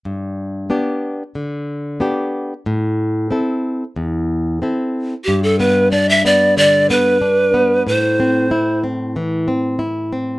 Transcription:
<<
  \new Staff \with { instrumentName = "Pan flute" } { \time 4/4 \key g \mixolydian \tempo 4 = 92 r1 | r1 | g'16 a'16 b'8 d''16 e''16 d''8 d''8 b'4. | c''4. r2 r8 | }
  \new Staff \with { instrumentName = "Nylon-string guitar" } { \time 4/4 \key g \mixolydian g,4 <b d' g'>4 d4 <b d' g'>4 | a,4 <c' e' a'>4 e,4 <c' e' a'>4 | g,8 b8 d'8 b8 d8 b8 d'8 b8 | a,8 c'8 e'8 c'8 e8 c'8 e'8 c'8 | }
>>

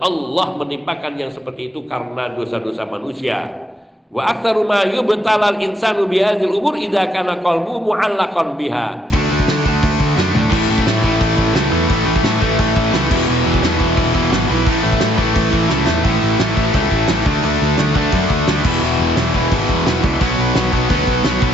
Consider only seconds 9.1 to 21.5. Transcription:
<<
  \new Staff \with { instrumentName = "Distorted electric guitar" } { \clef bass \time 4/4 \key e \mixolydian \tempo 4 = 174 <d a d'>4. <d a d'>4. <d a d'>4 | <a, e a>4. <a, e a>4. <a, e a>4 | <a, e a>4. <a, e a>4. <a, e a>8 <e, b, e>8~ | <e, b, e>4 <e, b, e>4. <e, b, e>4 r8 |
<a, e a>4. <a, e a>4. <a, e a>4 | <a, e a>4 <a, e a>8 <a, e a>8 <a, e a>4 <a, e a>8 <d a d'>8 | <d a d'>4 <d a d'>8 <d a d'>8 <d a d'>4 <d a d'>8 <e, b, e>8 | <e, b, e>4 <e, b, e>8 <e, b, e>8 <e, b, e>4 <e, b, e>8 <e, b, e>8 |
<b, fis b>4 <b, fis b>8 <b, fis b>8 <b, fis b>4 <b, fis b>8 <b, fis b>8 | }
  \new Staff \with { instrumentName = "Distorted electric guitar" } { \clef bass \time 4/4 \key e \mixolydian r1 | <a, e a>8 <a, e a>8 <a, e a>8 <a, e a>8 <a, e a>8 <a, e a>8 <a, e a>8 <a, e a>8 | <a, e a>8 <a, e a>8 <a, e a>8 <a, e a>8 <a, e a>8 <a, e a>8 <a, e a>8 <e, b, e>8 | <e, b, e>8 <e, b, e>8 <e, b, e>8 <e, b, e>8 <e, b, e>8 <e, b, e>8 <e, b, e>8 <e, b, e>8 |
<a, e a>8 <a, e a>8 <a, e a>8 <a, e a>8 <a, e a>8 <a, e a>8 <a, e a>8 <a, e a>8 | <a, e a>2 <a, e a>4. <d a d'>8~ | <d a d'>4. <d a d'>2 <e, b, e>8~ | <e, b, e>4. <e, b, e>2 r8 |
<b, fis b>2 <b, fis b>2 | }
  \new Staff \with { instrumentName = "Picked electric bass" } { \clef bass \time 4/4 \key e \mixolydian d,8 d,8 d8 d,8 d,8 d,8 fis,8 a,8 | a,,8 a,,8 a,8 a,,8 a,,8 a,,8 cis,8 e,8 | a,,8 a,,8 a,8 a,,8 a,,8 a,,8 cis,8 e,,8 | e,,8 e,,8 e,8 e,,8 e,,8 e,,8 gis,,8 b,,8 |
a,,8 a,,8 a,8 a,,8 a,,8 a,,8 cis,8 e,8 | a,,8 a,,8 a,,8 a,,8 cis,8 a,,8 a,,8 d,8 | d,8 d,8 d,8 d,8 fis,8 d,8 d,8 e,,8 | e,,8 e,,8 e,,8 e,,8 gis,,8 e,,8 e,,8 cis,8 |
b,,8 b,,8 b,,8 b,,8 d,8 b,,8 b,,8 b,,8 | }
  \new DrumStaff \with { instrumentName = "Drums" } \drummode { \time 4/4 <hho bd>8. bd16 <hho sn>8 bd8 <hho bd>8 bd8 sn8 tomfh8 | <cymc bd>8. bd16 <hho sn>8 bd8 <hho bd>8 bd8 <hho sn>4 | <hho bd>8. bd16 <hho sn>8 bd8 <hho bd>8 bd8 <hho sn>8 <cymc bd>8 | r8. bd16 <hho sn>8 bd8 <hho bd>8 bd8 <hho sn>4 |
<hho bd>8. bd16 <hho sn>8 bd8 <hho bd>8 bd8 sn8 sn8 | <hho bd>4 <hho sn>8 bd8 <hho bd>8 bd8 <hho sn>8 bd8 | hho4 <hho sn>8 bd8 <hho bd>8 bd8 <hho sn>8 <cymc bd>8 | r4 <hho sn>8 bd8 <hho bd>8 bd8 <hho sn>8 bd8 |
<hho bd>4 <hho sn>8 bd8 <hho bd>8 bd8 <hho sn>8 bd8 | }
>>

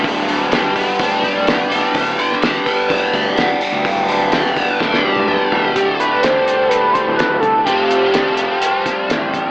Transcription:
<<
  \new Staff \with { instrumentName = "Harmonium" } { \time 4/4 \key g \major \tempo 4 = 126 << { <d' a''>1~ | <d' a''>1~ | <d' a''>1 | <g' a''>1~ |
<g' a''>1 | } \\ { <b' g''>1~ | <b' g''>1~ | <b' g''>1 | <a' d''>1 |
<c'' f''>1 | } >> }
  \new Staff \with { instrumentName = "Analog synth lead" } { \time 4/4 \key g \major r1 | r1 | r1 | g'8 b'8 c''4 b'8 c''8 b'8 a'8 |
g'2 r2 | }
  \new Staff \with { instrumentName = "Overdriven electric guitar" } { \clef bass \time 4/4 \key g \major <g, g b d'>8 d8 g8 b8 d'8 g8 b8 g8 | g,8 d8 g8 b8 d'8 g8 b8 g8 | g,8 d8 g8 b8 d'8 g8 b8 g8 | <d, a, d g>1 |
<f, c f g c' f'>1 | }
  \new Staff \with { instrumentName = "Fingered electric bass" } { \clef bass \time 4/4 \key g \major d,,2 d,,8. d,,8 r16 d,,16 r16 | d,,8 r4. d,,8 d,16 d,,8 r8 d,16 | d,,2 d,,8. d,,8 r16 d,,16 r16 | d,,8 r2 r16 d,,8. c,16 r16 |
f,,2 r4 a,,8. g,,16 | }
  \new DrumStaff \with { instrumentName = "Drums" } \drummode { \time 4/4 <hho bd>8 hho8 <hho sn>8 <hho bd>8 <hho bd>8 <hho bd>8 <hho sn>8 hho8 | <hho bd>8 hho16 sn16 <hho sn>16 sn16 <hho bd>8 <hho bd>8 <hho bd>8 <hho sn>8 hho8 | <hho bd>8 hho8 <hho sn>16 sn16 <hho bd>8 <bd sn>16 sn8 tommh16 toml8 tomfh16 tomfh16 | <hh bd>8 hh8 <hh sn>8 hh8 hh8 <hh bd>8 <hh sn>8 <hh bd>8 |
<hh bd>8 hh8 <hh sn>8 hh8 hh8 <hh bd sn>8 <hh sn>8 <hh bd>8 | }
>>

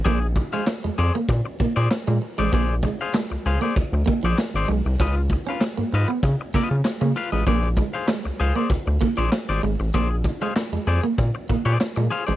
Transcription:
<<
  \new Staff \with { instrumentName = "Clean electric guitar" } { \time 4/4 \key bes \mixolydian \tempo 4 = 97 <aes' c'' d''>16 r8 <aes' c'' f''>16 r8 <aes' c'' d''>16 r4 <aes' c'' d''>16 r8. <aes' c'' d''>16 | <aes' c'' d''>16 r8 <aes' c'' f''>16 r8 <aes' c'' f''>16 <aes' c'' d''>16 r8. <aes' c'' d''>16 r16 <aes' c'' d''>16 r8 | <f' ces'' ees''>16 r8 <f' ces'' f''>16 r8 <f' ces'' ees''>16 r8. <f' ces'' ees''>16 r8. <f' ces'' f''>16 <f' ces'' ees''>16 | <aes' c'' d''>16 r8 <aes' c'' f''>16 r8 <aes' c'' f''>16 <aes' c'' d''>16 r8. <aes' c'' d''>16 r16 <aes' c'' d''>16 r8 |
<aes' c'' d''>16 r8 <aes' c'' f''>16 r8 <aes' c'' d''>16 r4 <aes' c'' d''>16 r8 <aes' c'' f''>16 <aes' c'' d''>16 | }
  \new Staff \with { instrumentName = "Clean electric guitar" } { \time 4/4 \key bes \mixolydian bes16 r8 aes16 r16 aes16 r16 bes16 r8 bes16 r8 aes16 r16 aes16 | bes16 r16 aes16 r16 aes16 r8 bes16 r8 bes16 f16 r8 aes16 r16 | des'16 r8 des'16 r16 bes16 r16 ces'16 r8 bes16 r8 bes16 r16 aes16 | bes16 r16 aes16 r16 aes16 r8 bes16 r8 bes16 f16 r8 aes16 r16 |
bes16 r8 aes16 r16 aes16 r16 bes16 r8 bes16 r8 aes16 r16 aes16 | }
  \new Staff \with { instrumentName = "Analog synth bass" } { \clef bass \time 4/4 \key bes \mixolydian bes,,8. r8 f,16 f,16 r16 bes,16 r16 bes,16 bes,16 r16 bes,16 r16 a,,16 | bes,,8. r8 des,16 des,16 r16 d,16 d,16 r16 bes,,16 r16 aes,,16 ces,16 c,16 | des,8. r8 aes,16 aes,16 r16 des16 r16 des16 des16 r16 des16 r16 a,,16 | bes,,8. r8 des,16 des,16 r16 d,16 d,16 r16 bes,,16 r16 aes,,16 aes,,16 a,,16 |
bes,,8. r8 f,16 f,16 r16 bes,16 r16 bes,16 bes,16 r16 bes,16 r16 a,,16 | }
  \new DrumStaff \with { instrumentName = "Drums" } \drummode { \time 4/4 <hh bd>8 <hh bd>16 hh16 <hc hh sn>8 hh8 <hh bd>8 <hh bd>8 <hc hh sn>8 hho16 hh16 | <hh bd>8 <hh bd>16 hh16 <hc hh sn>8 hh8 <hh bd>8 <hh bd>8 <hc hh sn>8 hho8 | <hh bd>8 <hh bd>16 hh16 <hc hh sn>8 hh8 <hh bd>8 <hh bd>8 <hc hh sn>8 hho16 hh16 | <hh bd>8 <hh bd>16 hh16 <hc hh sn>8 hh8 <hh bd>8 <hh bd>8 <hc hh sn>8 hho16 hh16 |
<hh bd>8 <hh bd>16 hh16 <hc hh sn>8 hh8 <hh bd>8 <hh bd>8 <hc hh sn>8 hho16 hh16 | }
>>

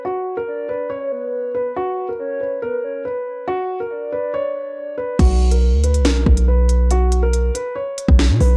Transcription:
<<
  \new Staff \with { instrumentName = "Soft synth lead" } { \time 4/4 \key b \minor \tempo 4 = 140 r4 d''4 cis''8 b'4. | r4 cis''4 b'8 cis''8 r4 | r4 d''2. | r1 |
r1 | }
  \new Staff \with { instrumentName = "Grand piano" } { \time 4/4 \key b \minor fis'8. ais'8. b'8 cis''4. b'8 | fis'8. ais'8. b'8 ais'4 b'4 | fis'8. ais'8. b'8 cis''4. b'8 | fis'8. ais'8. b'8 ais'4 b'4 |
fis'8. ais'8. b'8 cis''4. b'8 | }
  \new Staff \with { instrumentName = "808-style bass" } { \clef bass \time 4/4 \key b \minor r1 | r1 | r1 | b,,4~ b,,16 d,8~ d,32 b,,8~ b,,32 b,,4.~ |
b,,4. r4 r16 b,,8 b,16 b,,8 | }
  \new DrumStaff \with { instrumentName = "Drums" } \drummode { \time 4/4 r4 r4 r4 r4 | r4 r4 r4 r4 | r4 r4 r4 r4 | <cymc hh bd>8. hh16 r8 hh16 hh16 <hh sn>8 bd16 hh16 r8 hh8 |
hh8 hh8 hh8 hh8 r8 hh16 bd16 sn8 hho8 | }
>>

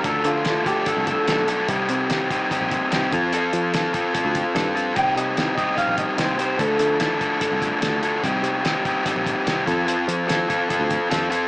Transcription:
<<
  \new Staff \with { instrumentName = "Clean electric guitar" } { \time 4/4 \key c \dorian \tempo 4 = 147 a'8 f'4 g'8 a'8 a'4 r8 | r1 | r1 | g''8 ees''4 ees''8 f''8 ees''8 c''8 c''8 |
a'4. r2 r8 | r1 | r1 | }
  \new Staff \with { instrumentName = "Overdriven electric guitar" } { \time 4/4 \key c \dorian <f a d' a'>4 <f a d' a'>8 <f a d' a'>8 <f a d' a'>4 <f a d' a'>8 <f a d' a'>8 | <g c' ees' g'>4 <g c' ees' g'>8 <g c' ees' g'>8 <g c' ees' g'>4 <g c' ees' g'>8 <f c' f' a'>8 | <f c' f' a'>4 <f c' f' a'>8 <f c' f' a'>8 <f c' f' a'>4 <f c' f' a'>8 <f c' f' a'>8 | <g c' ees' g'>4 <g c' ees' g'>8 <g c' ees' g'>8 <g c' ees' g'>4 <g c' ees' g'>8 <g c' ees' g'>8 |
<f a d' a'>4 <f a d' a'>8 <f a d' a'>8 <f a d' a'>4 <f a d' a'>8 <f a d' a'>8 | <g c' ees' g'>4 <g c' ees' g'>8 <g c' ees' g'>8 <g c' ees' g'>4 <g c' ees' g'>8 <f c' f' a'>8 | <f c' f' a'>4 <f c' f' a'>8 <f c' f' a'>8 <f c' f' a'>4 <f c' f' a'>8 <f c' f' a'>8 | }
  \new Staff \with { instrumentName = "Picked electric bass" } { \clef bass \time 4/4 \key c \dorian d,8 d4.~ d16 c,8 r16 b,,4 | c,8 c4.~ c16 bes,,8 r16 c,8 f,8~ | f,8 f4.~ f16 d,8 r16 g,4 | c,8 c4.~ c16 bes,,8 r16 c,4 |
d,8 d4.~ d16 c,8 r16 d,4 | c,8 c4.~ c16 bes,,8 r16 c,8 f,8~ | f,8 f4.~ f16 d,8 r16 f,4 | }
  \new DrumStaff \with { instrumentName = "Drums" } \drummode { \time 4/4 <hh bd>8 hh8 <hh sn>8 <hh bd>8 <hh bd>8 <hh bd>8 <hh sn>8 hh8 | <hh bd>8 hh8 <hh sn>8 <hh bd>8 <hh bd>8 <hh bd>8 <hh sn>8 <hh bd>8 | hh8 hh8 <hh sn>8 <hh bd>8 <hh bd>8 <hh bd>8 <hh sn>8 hh8 | <hh bd>8 hh8 <hh sn>8 <hh bd>8 <hh bd>8 <hh bd>8 <hh sn>8 hh8 |
<hh bd>8 hh8 <hh sn>8 <hh bd>8 <hh bd>8 <hh bd>8 <hh sn>8 hh8 | <hh bd>8 hh8 <hh sn>8 <hh bd>8 <hh bd>8 <hh bd>8 <hh sn>8 <hh bd>8 | hh8 hh8 <hh sn>8 <hh bd>8 <hh bd>8 <hh bd>8 <hh sn>8 hh8 | }
>>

